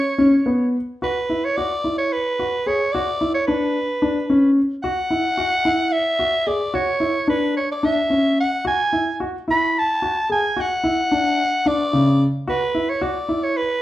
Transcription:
Already playing: soprano saxophone C#5
0.18 grand piano C#4
0.46 grand piano B3
1.02 grand piano F#4, soprano saxophone B4
1.30 grand piano E4
1.45 soprano saxophone C#5
1.57 grand piano F#4, soprano saxophone D5
1.84 grand piano E4
1.98 soprano saxophone C#5
2.13 soprano saxophone B4
2.39 grand piano F#4
2.66 grand piano G#4, soprano saxophone C#5
2.92 grand piano F#4, soprano saxophone D5
3.21 grand piano E4
3.34 soprano saxophone C#5
3.47 grand piano D4, soprano saxophone B4
4.02 grand piano D4
4.30 grand piano C#4
4.83 grand piano F#4, soprano saxophone F#5
5.11 grand piano E4
5.38 grand piano F#4
5.65 grand piano E4
5.92 soprano saxophone E5
6.19 grand piano F#4
6.47 grand piano G#4, soprano saxophone D5
6.74 grand piano F#4, soprano saxophone C#5
7.00 grand piano E4
7.28 grand piano D4, soprano saxophone B4
7.57 soprano saxophone C#5
7.72 soprano saxophone D5
7.83 grand piano D4, soprano saxophone E5
8.10 grand piano C#4
8.40 soprano saxophone F#5
8.65 grand piano F#4, soprano saxophone G#5
8.93 grand piano E4
9.20 grand piano F#4
9.48 grand piano E4, soprano saxophone B5
9.79 soprano saxophone A5
10.02 grand piano F#4
10.30 grand piano G#4, soprano saxophone G#5
10.57 grand piano F#4, soprano saxophone F#5
10.84 grand piano E4
11.12 grand piano D4
11.66 grand piano D4, soprano saxophone D5
11.93 grand piano C#3
12.47 grand piano F#4, soprano saxophone B4
12.75 grand piano E4
12.89 soprano saxophone C#5
13.01 grand piano F#4, soprano saxophone D5
13.29 grand piano E4
13.43 soprano saxophone C#5
13.57 soprano saxophone B4

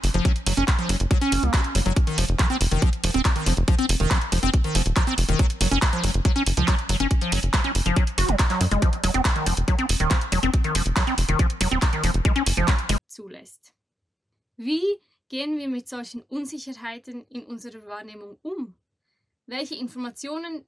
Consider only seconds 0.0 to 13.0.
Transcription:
0.04 analog synth bass F#1, open hi-hat
0.14 analog synth bass F#1, acid bass F3, closed hi-hat
0.25 acid bass F#3, kick, closed hi-hat
0.36 closed hi-hat
0.46 analog synth bass F#1, acid bass F#3, open hi-hat
0.57 analog synth bass F#1, acid bass C#4, closed hi-hat
0.68 kick, clap, closed hi-hat
0.79 acid bass F3, closed hi-hat
0.89 analog synth bass F#1, acid bass F#3, open hi-hat
1.00 analog synth bass F#1, closed hi-hat
1.11 acid bass F#3, kick, closed hi-hat
1.21 acid bass C#4, closed hi-hat
1.32 analog synth bass F#1, open hi-hat
1.43 analog synth bass C#2, acid bass A#3, closed hi-hat
1.54 acid bass F#4, kick, clap, closed hi-hat
1.64 closed hi-hat
1.75 analog synth bass F#1, acid bass F#3, open hi-hat
1.86 analog synth bass F#1, acid bass F#3, closed hi-hat
1.96 kick, closed hi-hat
2.07 acid bass D#3, closed hi-hat
2.18 analog synth bass F1, acid bass F3, open hi-hat
2.29 analog synth bass F1, closed hi-hat
2.39 acid bass F3, kick, clap, closed hi-hat
2.50 acid bass C4, closed hi-hat
2.61 analog synth bass F1, open hi-hat
2.71 analog synth bass F1, acid bass D#3, closed hi-hat
2.82 acid bass F3, kick, closed hi-hat
2.93 closed hi-hat
3.04 analog synth bass F1, acid bass F3, open hi-hat
3.14 analog synth bass D#1, acid bass C4, closed hi-hat
3.25 kick, clap, closed hi-hat
3.36 acid bass D#3, closed hi-hat
3.46 analog synth bass F1, acid bass F3, open hi-hat
3.57 analog synth bass F1, closed hi-hat
3.68 acid bass F3, kick, closed hi-hat
3.79 acid bass C4, closed hi-hat
3.89 analog synth bass F1, open hi-hat
4.00 analog synth bass F1, acid bass D#3, closed hi-hat
4.11 acid bass F3, kick, clap, closed hi-hat
4.21 closed hi-hat
4.32 analog synth bass F1, acid bass F3, open hi-hat
4.43 analog synth bass F1, acid bass C4, closed hi-hat
4.54 kick, closed hi-hat
4.64 acid bass D#3, closed hi-hat
4.75 analog synth bass F1, acid bass F3, open hi-hat
4.86 analog synth bass D#1, closed hi-hat
4.96 acid bass F3, kick, clap, closed hi-hat
5.07 acid bass C4, closed hi-hat
5.18 analog synth bass F1, open hi-hat
5.29 analog synth bass F1, acid bass D#3, closed hi-hat
5.39 acid bass F#3, kick, closed hi-hat
5.50 closed hi-hat
5.61 analog synth bass F#1, acid bass F#3, open hi-hat
5.71 analog synth bass F#1, acid bass C#4, closed hi-hat
5.82 kick, clap, closed hi-hat
5.93 acid bass F3, closed hi-hat
6.04 analog synth bass F#1, acid bass F#3, open hi-hat
6.14 analog synth bass F#1, closed hi-hat
6.25 acid bass F#3, kick, closed hi-hat
6.36 acid bass C#4, closed hi-hat
6.46 analog synth bass F#1, open hi-hat
6.57 analog synth bass C#2, acid bass F3, closed hi-hat
6.68 acid bass F#3, kick, clap, closed hi-hat
6.79 closed hi-hat
6.89 analog synth bass F#1, acid bass F#3, open hi-hat
7.00 analog synth bass F#1, acid bass C#4, closed hi-hat
7.11 kick, closed hi-hat
7.21 acid bass F3, closed hi-hat
7.32 analog synth bass F#1, acid bass F#3, open hi-hat
7.43 analog synth bass F#1, closed hi-hat
7.54 acid bass F#3, kick, clap, closed hi-hat
7.64 acid bass C#4, closed hi-hat
7.75 analog synth bass F#1, open hi-hat
7.86 analog synth bass F#1, acid bass F3, closed hi-hat
7.96 acid bass F#3, kick, closed hi-hat
8.07 closed hi-hat
8.18 analog synth bass F#1, acid bass F#4, open hi-hat
8.29 analog synth bass F#1, acid bass F#3, closed hi-hat
8.39 kick, clap, closed hi-hat
8.50 acid bass F#3, clap, closed hi-hat
8.61 analog synth bass F#2, acid bass F#3, open hi-hat
8.71 analog synth bass F#1, acid bass G#3, closed hi-hat
8.82 acid bass F3, kick, closed hi-hat
8.93 closed hi-hat
9.04 analog synth bass F1, acid bass F#3, open hi-hat
9.14 analog synth bass F1, acid bass C4, closed hi-hat
9.25 kick, clap, closed hi-hat
9.36 acid bass D#3, closed hi-hat
9.46 analog synth bass F1, acid bass F3, open hi-hat
9.57 analog synth bass F1, closed hi-hat
9.68 acid bass F#3, kick, closed hi-hat
9.79 acid bass C4, closed hi-hat
9.89 analog synth bass F1, open hi-hat
10.00 analog synth bass D#1, acid bass D#3, closed hi-hat
10.11 acid bass F3, kick, clap, closed hi-hat
10.21 closed hi-hat
10.32 analog synth bass F1, acid bass F#3, open hi-hat
10.43 analog synth bass F1, acid bass C4, closed hi-hat
10.54 kick, closed hi-hat
10.64 acid bass D#3, closed hi-hat
10.75 analog synth bass F1, acid bass F3, open hi-hat
10.86 analog synth bass F1, closed hi-hat
10.96 acid bass F#3, kick, clap, closed hi-hat
11.07 acid bass C4, closed hi-hat
11.18 analog synth bass F1, open hi-hat
11.29 analog synth bass F1, acid bass D#3, closed hi-hat
11.39 acid bass F3, kick, closed hi-hat
11.50 closed hi-hat
11.61 analog synth bass F1, acid bass F#3, open hi-hat
11.71 analog synth bass D#1, acid bass C4, closed hi-hat
11.82 kick, clap, closed hi-hat
11.93 acid bass D#3, closed hi-hat
12.04 analog synth bass F1, acid bass F3, open hi-hat
12.14 analog synth bass F1, closed hi-hat
12.25 acid bass G#3, kick, closed hi-hat
12.36 acid bass C#4, closed hi-hat
12.46 analog synth bass F#1, open hi-hat
12.57 analog synth bass F#1, acid bass F3, closed hi-hat
12.68 acid bass F#3, kick, clap, closed hi-hat
12.79 closed hi-hat
12.89 analog synth bass F#1, acid bass G#3, open hi-hat

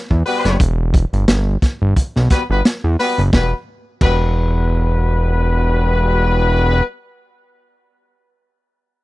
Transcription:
0.10 analog synth bass E2, kick
0.25 horn section G3 B3 F#4 B4, open hi-hat
0.45 analog synth bass F#1, snare, closed hi-hat
0.60 analog synth bass E1, kick, closed hi-hat
0.94 kick, closed hi-hat
1.13 analog synth bass G1, closed hi-hat
1.28 analog synth bass G1, snare, closed hi-hat
1.62 kick, snare, closed hi-hat
1.82 analog synth bass G1
1.96 analog synth bass B1, kick, closed hi-hat
2.16 analog synth bass B1, snare
2.30 horn section G3 B3 F#4 B4, kick, snare, closed hi-hat
2.50 analog synth bass G1, horn section G3 B3 F#4 B4
2.65 snare, closed hi-hat
2.84 analog synth bass E2
2.99 horn section G3 B3 F#4 B4, snare, open hi-hat
3.18 analog synth bass F#1, closed hi-hat
3.33 analog synth bass E1, horn section G3 B3 F#4 B4, kick, snare
4.01 analog synth bass E1, horn section G3 B3 F#4 B4, kick, crash

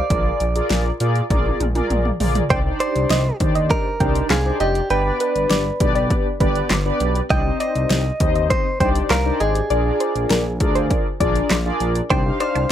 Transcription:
Already playing: clean electric guitar D5
0.10 analog synth bass A#1, analog polysynth F4 G#4 A#4 D5, kick, closed hi-hat
0.40 analog synth bass A#1, closed hi-hat
0.55 analog polysynth F4 G#4 A#4 D5, closed hi-hat
0.70 analog synth bass A#1, snare, closed hi-hat
1.00 analog synth bass A#2, analog polysynth F4 G#4 A#4 D5, closed hi-hat
1.15 closed hi-hat
1.30 analog synth bass A#1, analog polysynth F4 G#4 A#4 D5, kick, closed hi-hat, high tom
1.45 high tom
1.60 analog synth bass A#1, closed hi-hat, mid tom
1.75 analog polysynth F4 G#4 A#4 D5, closed hi-hat, mid tom
1.90 analog synth bass A#1, closed hi-hat, mid tom
2.05 mid tom
2.20 analog synth bass A#1, analog polysynth F4 G#4 A#4 D5, floor tom, open hi-hat
2.35 closed hi-hat, floor tom
2.50 analog synth bass C2, analog polysynth D4 D#4 G4 C5 D5, clean electric guitar C5, synth pluck G5, kick, closed hi-hat
2.65 analog polysynth D4 D#4 G4 C5 D5
2.80 clean electric guitar C5, synth pluck D5, closed hi-hat
2.95 analog synth bass C2, closed hi-hat
3.10 analog synth bass C2, synth pluck D#5, snare, closed hi-hat
3.40 analog synth bass D#2, analog polysynth D4 D#4 G4 C5 D5, kick, closed hi-hat
3.55 synth pluck D#5, closed hi-hat
3.70 clean electric guitar A#4, kick, closed hi-hat
4.00 analog synth bass C2, analog polysynth D4 D#4 G4 C5 D5, synth pluck G5, kick, closed hi-hat
4.15 closed hi-hat
4.30 analog synth bass C2, clean electric guitar G#4, synth pluck F5, snare, clap, closed hi-hat
4.45 analog polysynth D4 D#4 G4 C5 D5
4.60 analog synth bass F1, clean electric guitar G4, synth pluck D#5, closed hi-hat
4.75 closed hi-hat
4.90 analog synth bass G1, analog polysynth B3 D4 G4 B4 D5, clean electric guitar B4, synth pluck G5, closed hi-hat
5.05 analog polysynth B3 D4 G4 B4 D5
5.20 synth pluck B4, closed hi-hat
5.35 analog synth bass G1, closed hi-hat
5.50 analog synth bass G1, synth pluck D5, snare, closed hi-hat
5.80 analog synth bass B1, analog polysynth B3 D4 G4 B4 D5, kick, closed hi-hat
5.95 synth pluck D5, closed hi-hat
6.10 kick, closed hi-hat
6.40 analog synth bass G1, analog polysynth B3 D4 G4 B4 D5, synth pluck B4, kick, closed hi-hat
6.55 closed hi-hat
6.70 analog synth bass G1, snare, clap, closed hi-hat
6.85 analog polysynth B3 D4 G4 B4 D5
7.00 analog synth bass B1, closed hi-hat
7.15 closed hi-hat
7.30 analog synth bass C2, analog polysynth D4 D#4 G4 C5 D5, clean electric guitar D#5, synth pluck G5, kick, closed hi-hat
7.45 analog polysynth C4 D#4 G4 C5
7.60 synth pluck D5, clean electric guitar D#5, closed hi-hat
7.75 analog synth bass C2, closed hi-hat
7.90 analog synth bass C2, synth pluck D#5, snare, closed hi-hat
8.20 analog synth bass D#2, analog polysynth C4 D#4 G4 C5 D#5, kick, closed hi-hat
8.35 synth pluck D#5, closed hi-hat
8.50 clean electric guitar C5, kick, closed hi-hat
8.80 analog synth bass C2, analog polysynth D4 D#4 G4 C5 D5, clean electric guitar C5, synth pluck G5, kick, closed hi-hat
8.95 closed hi-hat
9.10 analog synth bass C2, clean electric guitar A#4, synth pluck F5, snare, clap, closed hi-hat
9.25 analog polysynth D4 D#4 G4 C5 D5
9.40 analog synth bass G#1, clean electric guitar G#4, synth pluck D#5, closed hi-hat
9.55 closed hi-hat
9.70 analog synth bass A#1, analog polysynth D4 F4 G#4 A#4 D5, synth pluck D5, closed hi-hat
9.85 analog polysynth D4 F4 G#4 A#4 D5
10.00 synth pluck C5, closed hi-hat
10.15 analog synth bass A#1, closed hi-hat
10.30 analog synth bass A#1, synth pluck A#4, snare, closed hi-hat
10.60 analog synth bass D2, analog polysynth D4 F4 G#4 A#4 D5, kick, closed hi-hat
10.75 synth pluck C5, closed hi-hat
10.90 kick, closed hi-hat
11.20 analog synth bass A#1, analog polysynth D4 F4 G#4 A#4 D5, synth pluck D5, kick, closed hi-hat
11.36 closed hi-hat
11.50 analog synth bass A#1, snare, clap, closed hi-hat
11.65 analog polysynth D4 F4 G#4 A#4 D5
11.80 analog synth bass A#1, closed hi-hat
11.95 closed hi-hat
12.10 analog synth bass C2, analog polysynth D4 D#4 G4 C5 D5, synth arpeggio sound D4, clean electric guitar C5, synth pluck G5, kick, closed hi-hat
12.25 analog polysynth D4 D#4 G4 C5 F5
12.40 synth arpeggio sound D#4, clean electric guitar C5, synth pluck D5, closed hi-hat
12.55 analog synth bass C2, synth arpeggio sound D4, closed hi-hat

